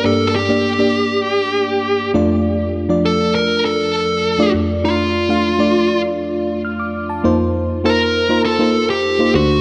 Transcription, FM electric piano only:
<<
  \new Staff \with { instrumentName = "FM electric piano" } { \time 4/4 \key f \mixolydian \tempo 4 = 100 << { r1 | r1 | r2. f'''16 d'''8 a''16~ | a''16 r2. r8. | } \\ { <bes d' g' d''>8 r16 <bes d' g' d''>16 r16 <bes d' g' d''>4~ <bes d' g' d''>16 r4 <a d' f' d''>8~ | <a d' f' d''>8 r16 <f d' f' d''>4~ <f d' f' d''>16 r4 r16 <a d' f' d''>8 r16 | <a d' f' d''>8 r16 <a d' f' f''>16 r16 <a d' f' d''>4~ <a d' f' d''>16 r4. | <bes ees' f' c''>8. r16 <bes ees' f' c''>8 r16 <bes ees' f' c''>16 r16 <bes ees' f' c''>8. r16 <bes ees' f' c''>16 <a d' fis' c''>8 | } >> }
  \new Staff \with { instrumentName = "FM electric piano" } { \clef bass \time 4/4 \key f \mixolydian g,2.~ g,8 f,8~ | f,2.~ f,8 f,8~ | f,2.~ f,8 r8 | f,2.~ f,8 <d, d>8 | }
>>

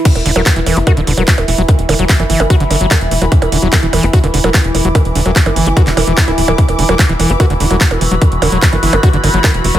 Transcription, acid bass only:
\new Staff \with { instrumentName = "Acid bass" } { \clef bass \time 4/4 \key c \lydian \tempo 4 = 147 e16 r16 d16 fis16 fis16 e16 e16 e'16 fis'16 d16 d16 fis16 fis16 r16 e16 fis16 | e16 r16 d16 fis16 fis16 e16 e16 e'16 fis'16 d16 d16 fis16 fis16 r16 e16 fis16 | e16 r16 d16 fis16 fis16 e16 e16 e'16 fis'16 d16 d16 fis16 fis16 r16 e16 fis16 | e16 r16 d16 fis16 fis16 e16 e16 e'16 fis'16 d16 e16 e16 e16 e'16 e16 e16 |
e16 r16 d16 fis16 fis16 e16 e16 e'16 fis'16 d16 d16 fis16 fis16 r16 e16 fis16 | e16 r16 d16 fis16 fis16 e16 e16 e'16 fis'16 d16 d16 fis16 fis16 r16 e16 fis16 | }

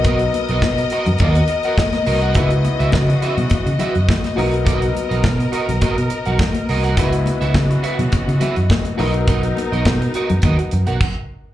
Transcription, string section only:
\new Staff \with { instrumentName = "String section" } { \time 4/4 \key b \major \tempo 4 = 104 << { <ais' dis''>1 | <cis e fis'>2.~ <cis e fis'>8 ais'8~ | ais'1 | <cis e fis'>2.~ <cis e fis'>8 <b dis' ais'>8~ |
<b dis' ais'>2. r4 | } \\ { b1~ | b1~ | b1 | b2.~ b8 r8 |
r1 | } >> }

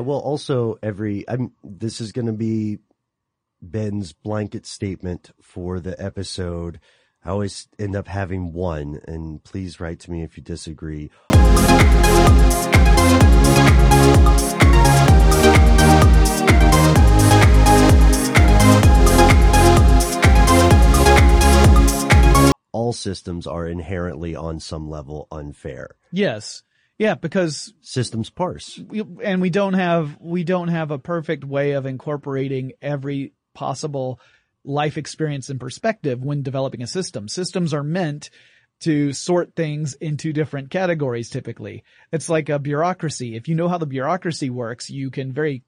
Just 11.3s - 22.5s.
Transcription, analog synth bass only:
\new Staff \with { instrumentName = "Analog synth bass" } { \clef bass \time 4/4 \key f \minor \tempo 4 = 128 f,,8. f,,8. f,,4 r8 f,,16 f,,16 f,8 | des,8. des,8. des,4 r8 des,16 des,16 des,8 | ees,8. ees,8. ees,4 r8 ees,16 ees,16 ees,8 | aes,,8. aes,,8. aes,,4 r8 aes,,16 aes,16 aes,8 |
f,,8. f,,8. f,,4 r8 f,,16 f,,16 f,8 | des,8. des,8. des,4 r8 des,16 des,16 des,8 | }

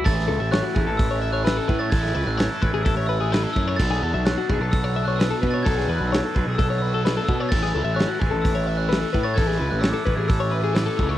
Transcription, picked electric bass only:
\new Staff \with { instrumentName = "Picked electric bass" } { \clef bass \time 4/4 \key a \major \tempo 4 = 129 a,,8 cis,16 a,,8 r16 a,,16 a,,4.~ a,,16 a,8 | a,,8 cis,16 a,,8 r16 a,,16 a,,4.~ a,,16 fis,8 | b,,8 e,16 b,,8 r16 b,,16 b,,4.~ b,,16 b,8 | b,,8 e,16 b,,8 r16 b,,16 b,,4.~ b,,16 b,8 |
a,,8 cis,16 a,,8 r16 a,,16 a,,4.~ a,,16 a,8 | a,,8 cis,16 a,,8 r16 a,,16 a,,4.~ a,,16 cis,8 | }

